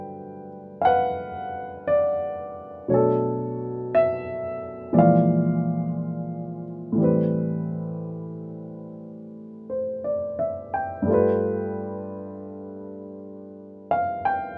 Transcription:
grand piano
Already playing: G2 D3 F#3 A3 B4 G5
0.81 F5 F#5
0.87 B4
1.87 D5
2.88 B2 F#3 A3 D4 C#5
2.94 A4
3.95 E5
4.93 A#2 E3 F3 G#3 D5
4.99 D5 F5
6.92 A2 E3
6.98 G3 C4
7.04 B4
9.70 C5
10.04 D5
10.39 E5
10.74 G5
11.02 G2 G3
11.08 A3 F4
11.13 B4
13.91 F5
14.25 G5

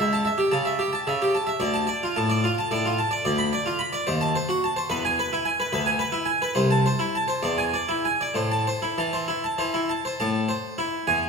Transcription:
harpsichord
0.00 C#2 E5
0.13 A5
0.25 E5
0.38 G4
0.51 C#3 A5
0.65 E5
0.79 G4
0.93 A5
1.07 C#3 E5
1.22 G4
1.35 A5
1.47 E5
1.60 D2 D5
1.74 A5
1.87 D5
2.03 F4
2.16 A2 A5
2.30 D5
2.44 F4
2.58 A5
2.71 A2 D5
2.85 F4
2.99 A5
3.11 D5
3.25 D2 D5
3.38 B5
3.53 D5
3.66 F4
3.79 B5
3.93 D5
4.07 D#2 C5
4.21 A5
4.35 C5
4.49 F#4
4.64 A5
4.76 C5
4.90 E2 B4
5.05 G#5
5.19 B4
5.33 E4
5.45 G#5
5.60 B4
5.73 D2 B4
5.86 G#5
5.99 B4
6.12 E4
6.25 G#5
6.42 B4
6.55 C2 C5
6.71 A5
6.86 C5
6.99 E4
7.15 A5
7.28 C5
7.43 E2 D5
7.58 G#5
7.74 D5
7.89 E4
8.05 G#5
8.21 D5
8.34 A2 C5
8.51 A5
8.67 C5
8.82 E4
8.98 E3 A5
9.13 C5
9.28 E4
9.44 A5
9.58 E3 C5
9.74 E4
9.89 A5
10.05 C5
10.20 A2 A5
10.49 C5
10.78 E4
11.07 E2 G#5

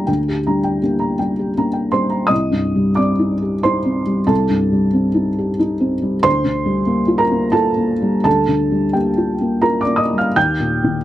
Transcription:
felt piano
Already playing: G3 A#3 D4 G4 G5 A#5
0.07 D2 G5
0.28 G4
0.47 G3 D4 A#5
0.64 G5
0.82 A#3 D4 G4
0.99 A#5
1.19 G3 D4 G5
1.39 G4
1.57 A#3 D4 A#5
1.73 G5
1.92 G3 D4 G4 C5 C6
2.10 A#5
2.27 C2 D#5 D#6
2.51 G2
2.75 G3
2.95 C4 D5 D6
3.19 D#4
3.42 G4
3.63 D#4 C5 C6
3.85 C4
4.07 G3
4.27 C2 A4 A5
4.49 G2
4.72 G3
4.93 C4
5.14 D#4
5.39 G4
5.59 D#4
5.80 C4
6.02 G3
6.23 D2 C5 C6
6.44 D3
6.66 G3
6.86 A#3
7.08 F4
7.18 A#4 A#5
7.31 A#3
7.52 F4 A4 A5
7.77 A#3
8.02 G3
8.24 D2 A4 A5
8.47 D3
8.72 G3
8.93 A#3 G4 G5
9.17 F4
9.41 A#3
9.62 F4 A#4 A#5
9.81 D5 D6
9.87 A#3
9.96 D#5 D#6
10.13 G3
10.18 F5 F6
10.36 D#2 G5 G6
10.60 A#2
10.84 D#3

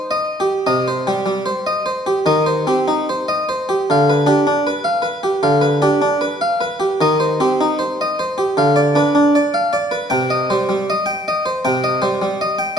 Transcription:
harpsichord
Already playing: C5
0.11 D#5
0.40 G4
0.67 C3 D#5
0.88 C5
1.07 G3 G4
1.26 G3
1.46 C5
1.67 D#5
1.86 C5
2.06 G4
2.26 D#3 D#5
2.46 C5
2.67 C4 G4
2.88 D#4
3.09 C5
3.28 D#5
3.49 C5
3.69 G4
3.90 D3 F5
4.10 B4
4.26 D4 G4
4.47 D4
4.67 B4
4.84 F5
5.02 B4
5.23 G4
5.43 D3 F5
5.61 B4
5.82 D4 G4
6.02 D4
6.21 B4
6.41 F5
6.61 B4
6.80 G4
7.01 D#3 D#5
7.20 C5
7.40 C4 G4
7.61 D#4
7.79 C5
8.01 D#5
8.19 C5
8.38 G4
8.57 D3 F5
8.76 D5
8.95 D4 B4
9.15 D4
9.35 D5
9.54 F5
9.73 D5
9.91 B4
10.10 C3 G5
10.30 D#5
10.50 G3 C5
10.69 G3
10.90 D#5
11.06 G5
11.28 D#5
11.46 C5
11.65 C3 G5
11.84 D#5
12.02 G3 C5
12.22 G3
12.41 D#5
12.59 G5

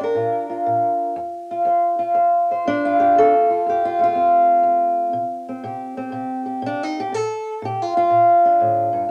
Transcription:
steel-string acoustic guitar
Already playing: A#2
0.01 D4 A#4
0.15 A#2 F4
0.50 F4
0.66 A#2
1.16 F2
1.51 F4
1.65 F2 C5
1.99 F4
2.15 F2 C5
2.51 C5
2.66 F2 D4
2.85 F4
3.00 G4
3.16 F2 A4
3.50 F4
3.66 F2 G4
3.85 F4
3.99 A3
4.04 F4
4.14 F2 C4
4.63 F2
5.13 C3
5.49 C4
5.64 C3 G4
5.97 C4
6.12 C3 G4
6.46 G4
6.62 C3
6.66 D4
6.83 D#4
7.00 G4
7.12 A#2 A4
7.62 A#2 G4
7.82 F4
7.97 F4
8.10 A#2
8.45 D4
8.60 A2
8.93 G2

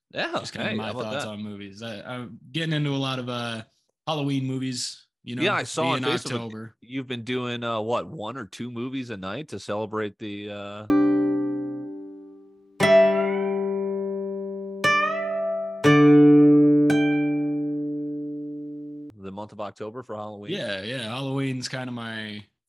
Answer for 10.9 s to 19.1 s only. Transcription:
guzheng
Already playing: C3 G3 C4 D4 G4 C5
12.80 G3 E5
13.14 F5
13.29 F#5
13.45 G5
14.84 D5
15.02 D#5
15.14 E5
15.84 D3 D5
16.90 G5
18.47 F#5
18.74 F5
19.01 E5

